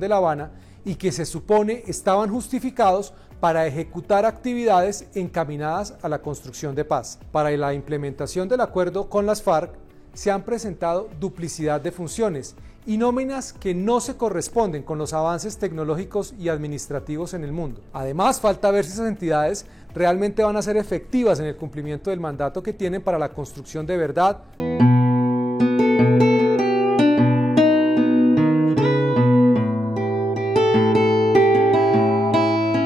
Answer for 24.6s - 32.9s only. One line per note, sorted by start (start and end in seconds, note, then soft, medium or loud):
24.60 24.79 E2 medium
24.60 25.59 B3 soft
24.60 26.58 B4 medium
24.80 25.98 B2 medium
25.60 26.38 B3 medium
25.79 26.18 A4 medium
25.99 27.16 B2 medium
26.20 26.58 A4 medium
26.39 26.98 B3 soft
26.59 26.98 G4 medium
26.99 27.58 D4 medium
27.17 28.37 B2 medium
27.57 29.16 D#4 loud
27.97 29.51 B3 soft
28.37 28.76 D#3 medium
28.77 29.16 C#3 medium
28.77 30.55 B4 medium
29.16 29.56 B2 medium
29.55 30.73 A2 medium
29.96 30.35 G4 soft
30.36 31.34 G4 medium
30.56 30.94 A4 medium
30.74 31.92 A2 medium
30.95 31.73 A4 medium
31.35 32.54 G4 medium
31.55 32.73 C#4 soft
31.73 32.32 E4 medium
31.93 32.85 A2 medium
32.34 32.85 E4 medium
32.74 32.85 C#4 soft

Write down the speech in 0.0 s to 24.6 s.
de La Habana y que se supone estaban justificados para ejecutar actividades encaminadas a la construcción de paz. Para la implementación del acuerdo con las FARC se han presentado duplicidad de funciones y nóminas que no se corresponden con los avances tecnológicos y administrativos en el mundo. Además, falta ver si esas entidades realmente van a ser efectivas en el cumplimiento del mandato que tienen para la construcción de verdad,